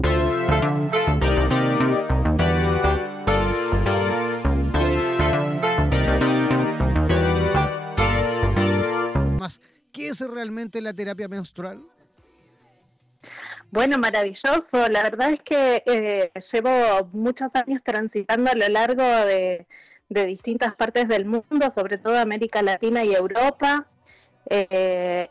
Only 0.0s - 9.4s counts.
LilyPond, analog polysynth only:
\new Staff \with { instrumentName = "Analog polysynth" } { \time 4/4 \key d \phrygian \tempo 4 = 102 <f' a' c'' e''>4 r4 <ees' g' bes' d''>8 <ees' g' bes' d''>4 r8 | <fis' g' b' d''>4 r8 <f' a' bes' d''>4 <f' a' bes' d''>4 r8 | <e' f' a' c'' e''>4 r4 <ees' g' bes' d''>8 <ees' g' bes' d''>4 r8 | <fis' g' b' cis'' d''>4 r8 <f' a' bes' d''>4 <f' a' bes' d''>4 r8 | }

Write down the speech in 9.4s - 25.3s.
más qué es realmente la terapia menstrual. Bueno, maravilloso. La verdad es que eh, llevo muchos años transitando a lo largo de, distintas partes del mundo, sobre todo América Latina y Europa. Eh,